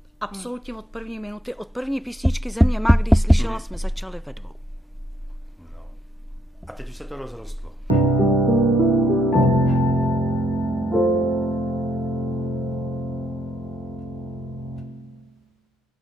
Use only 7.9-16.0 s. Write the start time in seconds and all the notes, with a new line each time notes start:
Already playing: C2
7.90 G2
8.19 G3
8.47 A#3
8.79 E4
9.09 G4
9.33 F1 C2 A5
10.92 F4 A4 C5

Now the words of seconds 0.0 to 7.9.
Absolutně od první minuty, od první písničky Země má, když slyšela, jsme začali ve dvou. No. A teď už se to rozrostlo,